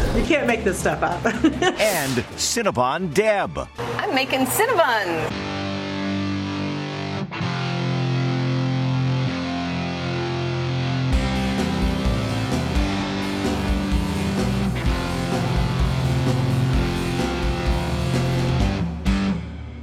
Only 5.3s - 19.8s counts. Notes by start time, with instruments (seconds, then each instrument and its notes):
5.30 distorted electric guitar G2 D3 G3
7.41 distorted electric guitar F2 C3 F3
9.26 distorted electric guitar F2 C3 F3
11.12 picked electric bass C2, distorted electric guitar C3 G3 C4, kick, crash
11.35 open hi-hat
11.58 picked electric bass E2, snare, open hi-hat
11.82 kick, open hi-hat
12.05 picked electric bass A1, kick, open hi-hat
12.28 snare, open hi-hat
12.52 picked electric bass E2, snare, open hi-hat
12.74 picked electric bass G1, distorted electric guitar G2 D3 G3, kick, crash
12.98 picked electric bass G1
13.22 open hi-hat
13.45 picked electric bass D2, snare, open hi-hat
13.68 kick, open hi-hat
13.92 picked electric bass E2, kick, open hi-hat
14.15 snare, open hi-hat
14.38 picked electric bass B1, snare, open hi-hat
14.51 snare
14.63 open hi-hat
14.85 picked electric bass F1, distorted electric guitar F2 C3 F3, kick, open hi-hat
15.10 open hi-hat
15.32 picked electric bass A1, snare, open hi-hat
15.56 kick, open hi-hat
15.79 picked electric bass D2, kick, open hi-hat
16.04 snare, open hi-hat
16.27 picked electric bass A1, snare, open hi-hat
16.50 open hi-hat
16.73 picked electric bass F1, distorted electric guitar F2 C3, kick, open hi-hat
16.77 distorted electric guitar F3
16.96 open hi-hat
17.19 picked electric bass C2, snare, open hi-hat
17.42 kick, open hi-hat
17.66 picked electric bass D2, kick, open hi-hat
17.90 open hi-hat
18.14 picked electric bass F1, snare, open hi-hat
18.26 snare
18.37 snare
18.49 floor tom
18.59 picked electric bass G1, distorted electric guitar G2 D3 G3, kick, snare
19.06 picked electric bass G1, distorted electric guitar G2 D3 G3, kick, crash